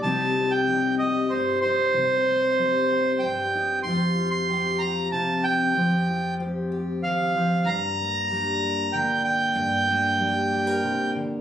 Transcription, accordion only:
\new Staff \with { instrumentName = "Accordion" } { \time 3/4 \key g \minor \tempo 4 = 94 a''8. g''8. ees''8 c''8 c''8~ | c''2 g''4 | c'''8. c'''8. bes''8 a''8 g''8~ | g''4 r4 f''4 |
bes''2 g''8 g''8~ | g''2~ g''8 r8 | }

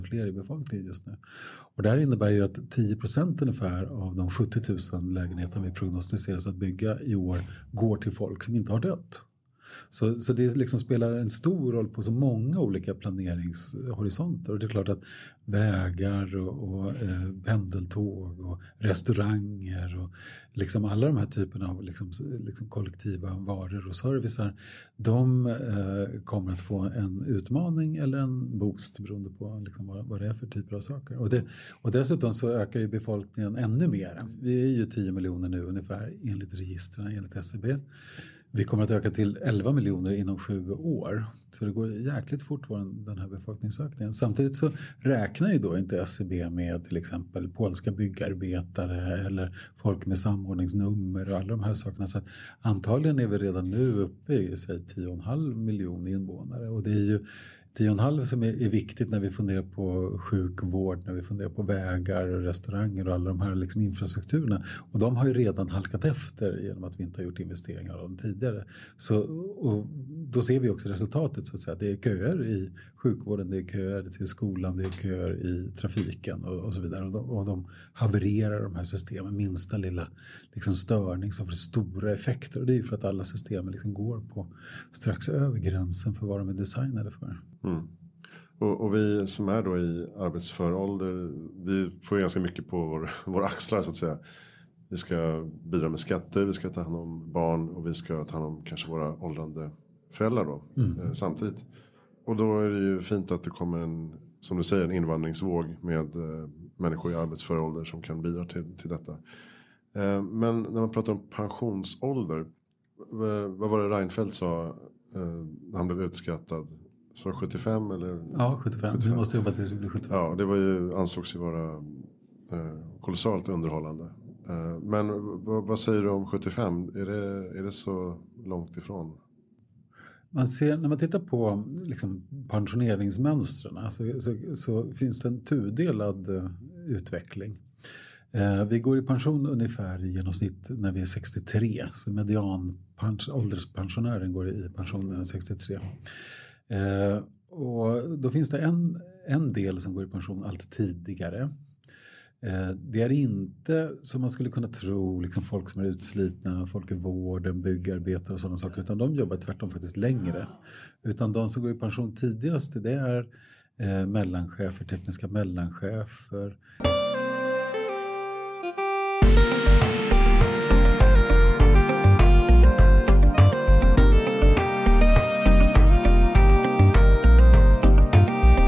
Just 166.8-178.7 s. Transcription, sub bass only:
\new Staff \with { instrumentName = "Sub bass" } { \clef bass \time 4/4 \key g \minor \tempo 4 = 101 r1 | g,,8 r16 g,,16 r8 d,,8. r16 f,,8 g,,8 f,,8 | g,,8 r16 g,16 g,,8 bes,,8 g,,8 g,,8 g,16 r16 g,,16 f,,16 | g,,8 r16 g,,16 r8 ees,,8. r16 f,,8 g,,8 f,,8 |
g,,8 r16 g,16 g,,8 bes,,8 g,,8 g,,8 g,16 r16 bes,,16 ees,,16 | }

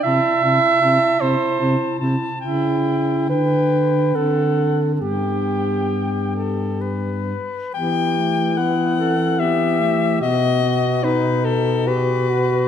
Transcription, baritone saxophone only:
\new Staff \with { instrumentName = "Baritone saxophone" } { \clef bass \time 3/4 \key g \major \tempo 4 = 72 c8 c8 c8 c8 c8 c8 | cis4 d4 d4 | g,2~ g,8 r8 | \key e \minor e2. |
b,2. | }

